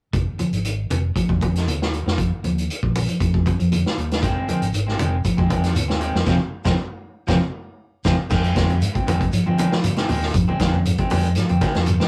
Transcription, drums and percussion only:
0.13 kick medium
0.13 closed hi-hat medium
0.39 closed hi-hat soft
0.39 high conga medium
0.53 closed hi-hat soft
0.65 closed hi-hat medium
0.90 closed hi-hat soft
0.90 high conga medium
1.16 kick medium
1.16 closed hi-hat medium
1.29 kick medium
1.29 high conga medium
1.41 kick medium
1.41 closed hi-hat soft
1.41 high conga medium
1.56 snare soft
1.56 closed hi-hat soft
1.68 closed hi-hat medium
1.68 high conga medium
1.82 snare medium
1.94 closed hi-hat soft
2.08 snare medium
2.18 kick medium
2.18 closed hi-hat medium
2.44 closed hi-hat soft
2.44 high conga medium
2.58 closed hi-hat soft
2.70 closed hi-hat medium
2.83 kick medium
2.95 open hi-hat medium
2.95 high conga medium
3.09 closed hi-hat soft
3.20 kick medium
3.20 closed hi-hat medium
3.34 kick medium
3.46 kick medium
3.46 closed hi-hat soft
3.46 high conga medium
3.60 closed hi-hat soft
3.72 closed hi-hat medium
3.72 high conga medium
3.86 snare medium
3.98 closed hi-hat soft
4.11 snare medium
4.11 closed hi-hat soft
4.23 kick medium
4.23 snare soft
4.23 closed hi-hat medium
4.23 shekere medium
4.48 closed hi-hat soft
4.48 high conga medium
4.48 shekere soft
4.62 closed hi-hat soft
4.73 closed hi-hat medium
4.73 shekere medium
4.88 snare soft
4.99 closed hi-hat soft
4.99 high conga medium
4.99 shekere soft
5.25 kick medium
5.25 closed hi-hat medium
5.25 shekere medium
5.38 kick medium
5.38 high conga medium
5.50 kick medium
5.50 closed hi-hat soft
5.50 high conga medium
5.50 shekere soft
5.64 snare soft
5.64 closed hi-hat soft
5.75 closed hi-hat medium
5.75 high conga medium
5.75 shekere medium
5.90 snare medium
6.01 closed hi-hat soft
6.01 shekere soft
6.15 snare medium
6.26 kick medium
6.26 snare medium
6.26 high conga medium
6.26 shekere medium
6.65 kick medium
6.65 snare medium
6.65 high conga medium
6.65 shekere medium
7.28 kick medium
7.28 snare medium
7.28 high conga medium
7.28 shekere medium
8.05 kick medium
8.05 snare medium
8.05 high conga medium
8.05 shekere medium
8.30 kick medium
8.30 snare soft
8.30 crash medium
8.30 shekere medium
8.44 closed hi-hat soft
8.56 kick medium
8.56 snare medium
8.56 closed hi-hat medium
8.56 high conga medium
8.56 shekere soft
8.69 closed hi-hat soft
8.69 high conga medium
8.81 closed hi-hat medium
8.81 shekere medium
8.95 kick medium
8.95 closed hi-hat soft
9.07 closed hi-hat medium
9.07 high conga medium
9.07 low conga medium
9.07 shekere soft
9.21 kick medium
9.21 closed hi-hat soft
9.33 closed hi-hat medium
9.33 shekere medium
9.47 high conga medium
9.58 closed hi-hat medium
9.58 high conga medium
9.58 shekere soft
9.72 snare medium
9.84 closed hi-hat medium
9.84 high conga medium
9.84 shekere medium
9.96 snare medium
9.96 closed hi-hat soft
10.09 open hi-hat medium
10.09 low conga medium
10.09 shekere soft
10.23 snare soft
10.34 kick medium
10.34 closed hi-hat medium
10.34 shekere medium
10.49 high conga medium
10.49 low conga medium
10.60 kick medium
10.60 snare medium
10.60 closed hi-hat medium
10.60 high conga medium
10.60 shekere soft
10.74 high conga medium
10.85 closed hi-hat medium
10.85 shekere medium
10.98 kick medium
10.98 closed hi-hat soft
11.10 open hi-hat medium
11.10 high conga medium
11.10 low conga medium
11.10 shekere soft
11.23 closed hi-hat soft
11.35 snare soft
11.35 closed hi-hat medium
11.35 shekere medium
11.49 closed hi-hat soft
11.49 high conga medium
11.61 kick medium
11.61 snare soft
11.61 closed hi-hat soft
11.61 high conga medium
11.61 shekere soft
11.74 snare medium
11.74 closed hi-hat soft
11.86 closed hi-hat medium
11.86 high conga medium
11.86 shekere medium
12.00 snare medium

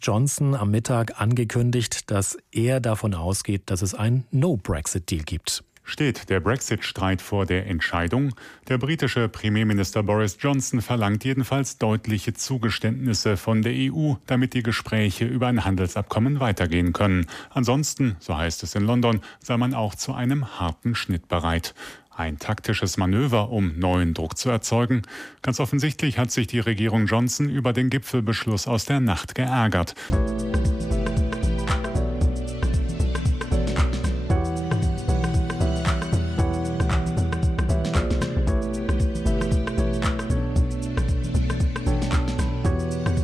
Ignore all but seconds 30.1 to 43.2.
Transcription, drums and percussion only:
30.13 kick loud
30.13 low conga medium
30.13 shaker medium
30.27 shaker medium
30.39 shaker medium
30.54 cross-stick medium
30.54 high conga medium
30.54 shaker medium
30.65 kick loud
30.65 shaker medium
30.80 high conga medium
30.80 shaker medium
30.91 low conga medium
30.91 shaker medium
31.06 cross-stick loud
31.06 high conga medium
31.06 shaker medium
31.16 kick loud
31.16 low conga medium
31.16 shaker medium
31.32 cross-stick loud
31.32 shaker medium
31.43 high conga medium
31.43 shaker medium
31.59 shaker medium
31.69 kick loud
31.69 clap loud
31.69 shaker medium
31.84 cross-stick medium
31.84 shaker medium
31.95 high conga medium
31.95 low conga medium
31.95 shaker loud
32.21 kick loud
32.21 low conga medium
32.21 shaker medium
32.36 shaker medium
32.48 shaker medium
32.62 cross-stick medium
32.62 high conga medium
32.62 shaker medium
32.74 kick loud
32.74 shaker medium
32.89 high conga medium
32.89 shaker medium
33.00 low conga medium
33.00 shaker medium
33.15 cross-stick loud
33.15 high conga medium
33.15 shaker medium
33.25 kick loud
33.25 low conga medium
33.25 shaker medium
33.41 cross-stick loud
33.41 shaker medium
33.52 high conga medium
33.52 shaker medium
33.67 snare medium
33.67 shaker medium
33.78 kick loud
33.78 clap loud
33.78 shaker medium
33.93 snare medium
33.93 shaker medium
34.04 cross-stick medium
34.04 snare medium
34.04 high conga medium
34.04 low conga medium
34.04 shaker loud
34.30 kick loud
34.30 low conga medium
34.30 shaker medium
34.45 shaker medium
34.56 shaker medium
34.71 cross-stick loud
34.71 high conga medium
34.71 shaker medium
34.82 kick loud
34.82 shaker medium
34.98 high conga medium
34.98 shaker medium
35.08 low conga medium
35.08 shaker medium
35.23 cross-stick loud
35.23 high conga medium
35.23 shaker medium
35.34 kick loud
35.34 low conga medium
35.34 shaker medium
35.50 cross-stick loud
35.50 shaker medium
35.61 high conga medium
35.61 shaker medium
35.76 shaker medium
35.86 kick loud
35.86 clap loud
35.86 shaker medium
36.02 cross-stick medium
36.02 shaker medium
36.13 high conga medium
36.13 low conga medium
36.13 shaker loud
36.39 kick loud
36.39 low conga medium
36.39 shaker medium
36.53 shaker medium
36.65 shaker medium
36.80 cross-stick medium
36.80 high conga soft
36.80 shaker medium
36.91 kick loud
36.91 clap medium
36.91 shaker medium
37.06 high conga medium
37.06 shaker medium
37.17 low conga medium
37.17 shaker medium
37.32 cross-stick loud
37.32 high conga medium
37.32 shaker medium
37.43 kick loud
37.43 low conga medium
37.43 shaker medium
37.59 cross-stick loud
37.59 shaker soft
37.69 high conga medium
37.69 shaker medium
37.85 snare medium
37.85 shaker medium
37.95 kick loud
37.95 clap loud
37.95 shaker medium
38.10 snare medium
38.10 shaker medium
38.21 cross-stick loud
38.21 snare medium
38.21 high conga medium
38.21 low conga medium
38.21 shaker loud
38.47 kick loud
38.47 low conga medium
38.47 shaker medium
38.62 shaker medium
38.74 shaker medium
38.88 cross-stick medium
38.88 high conga medium
38.88 shaker medium
39.00 kick loud
39.00 shaker medium
39.15 high conga medium
39.15 shaker medium
39.26 low conga medium
39.26 shaker medium
39.41 cross-stick medium
39.41 high conga medium
39.41 shaker medium
39.51 kick loud
39.51 low conga medium
39.51 shaker medium
39.67 cross-stick loud
39.67 shaker soft
39.78 high conga medium
39.78 shaker medium
39.93 shaker medium
40.04 kick loud
40.04 clap loud
40.04 shaker medium
40.19 cross-stick medium
40.19 shaker medium
40.30 high conga medium
40.30 low conga medium
40.30 shaker loud
40.56 kick loud
40.56 low conga medium
40.56 shaker medium
40.71 shaker medium
40.82 shaker medium
40.97 cross-stick loud
40.97 high conga soft
40.97 shaker medium
41.08 kick loud
41.08 shaker medium
41.24 high conga medium
41.24 shaker medium
41.34 low conga medium
41.34 shaker medium
41.50 cross-stick medium
41.50 high conga medium
41.50 shaker medium
41.60 kick loud
41.60 low conga medium
41.60 shaker medium
41.76 cross-stick loud
41.76 shaker soft
41.87 high conga medium
41.87 shaker medium
42.02 snare medium
42.02 shaker medium
42.12 kick loud
42.12 clap loud
42.12 shaker medium
42.28 snare medium
42.28 shaker medium
42.39 cross-stick medium
42.39 snare medium
42.39 high conga medium
42.39 low conga medium
42.39 shaker loud
42.65 kick loud
42.65 low conga medium
42.65 shaker medium
42.79 shaker medium
42.91 shaker medium
43.06 cross-stick loud
43.06 high conga medium
43.06 shaker medium
43.17 kick medium
43.17 shaker medium

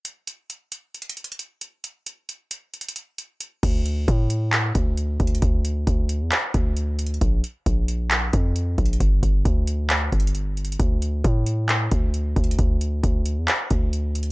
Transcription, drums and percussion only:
0.05 closed hi-hat medium
0.27 closed hi-hat medium
0.50 closed hi-hat medium
0.72 closed hi-hat medium
0.94 closed hi-hat soft
1.02 closed hi-hat medium
1.09 closed hi-hat medium
1.17 closed hi-hat soft
1.24 closed hi-hat medium
1.32 closed hi-hat medium
1.39 closed hi-hat medium
1.61 closed hi-hat medium
1.84 closed hi-hat medium
2.06 closed hi-hat medium
2.29 closed hi-hat medium
2.51 closed hi-hat medium
2.74 closed hi-hat soft
2.81 closed hi-hat medium
2.89 closed hi-hat medium
2.96 closed hi-hat medium
3.18 closed hi-hat medium
3.40 closed hi-hat medium
3.63 kick loud
3.63 closed hi-hat medium
3.63 crash medium
3.86 closed hi-hat medium
4.08 kick medium
4.08 closed hi-hat medium
4.30 closed hi-hat medium
4.53 clap loud
4.53 closed hi-hat medium
4.75 kick loud
4.75 closed hi-hat medium
4.97 closed hi-hat medium
5.20 kick medium
5.20 closed hi-hat soft
5.27 closed hi-hat medium
5.35 closed hi-hat medium
5.42 kick loud
5.42 closed hi-hat medium
5.65 closed hi-hat medium
5.87 kick medium
5.87 closed hi-hat medium
6.09 closed hi-hat medium
6.32 clap loud
6.32 closed hi-hat medium
6.54 kick loud
6.54 closed hi-hat medium
6.77 closed hi-hat medium
6.99 closed hi-hat medium
6.99 open hi-hat medium
7.07 closed hi-hat medium
7.14 closed hi-hat soft
7.21 kick loud
7.21 closed hi-hat medium
7.44 closed hi-hat medium
7.66 kick loud
7.66 closed hi-hat medium
7.88 closed hi-hat medium
8.11 clap loud
8.11 closed hi-hat medium
8.33 kick loud
8.33 closed hi-hat medium
8.56 closed hi-hat medium
8.78 kick loud
8.78 closed hi-hat soft
8.86 closed hi-hat medium
8.93 closed hi-hat medium
9.00 kick loud
9.00 closed hi-hat medium
9.23 kick medium
9.23 closed hi-hat medium
9.45 kick loud
9.45 closed hi-hat medium
9.67 closed hi-hat medium
9.90 clap loud
9.90 closed hi-hat medium
10.12 kick loud
10.12 closed hi-hat soft
10.20 closed hi-hat medium
10.27 closed hi-hat medium
10.35 closed hi-hat medium
10.57 closed hi-hat soft
10.65 closed hi-hat medium
10.72 closed hi-hat medium
10.80 kick loud
10.80 closed hi-hat medium
11.02 closed hi-hat medium
11.24 kick loud
11.24 closed hi-hat medium
11.46 closed hi-hat medium
11.69 clap loud
11.69 closed hi-hat medium
11.91 kick loud
11.91 closed hi-hat medium
12.14 closed hi-hat medium
12.36 kick medium
12.36 closed hi-hat soft
12.44 closed hi-hat medium
12.51 closed hi-hat medium
12.59 kick loud
12.59 closed hi-hat medium
12.81 closed hi-hat medium
13.03 kick loud
13.03 closed hi-hat medium
13.26 closed hi-hat medium
13.48 clap loud
13.48 closed hi-hat medium
13.71 kick loud
13.71 closed hi-hat medium
13.93 closed hi-hat medium
14.15 closed hi-hat medium
14.15 open hi-hat medium
14.23 closed hi-hat medium

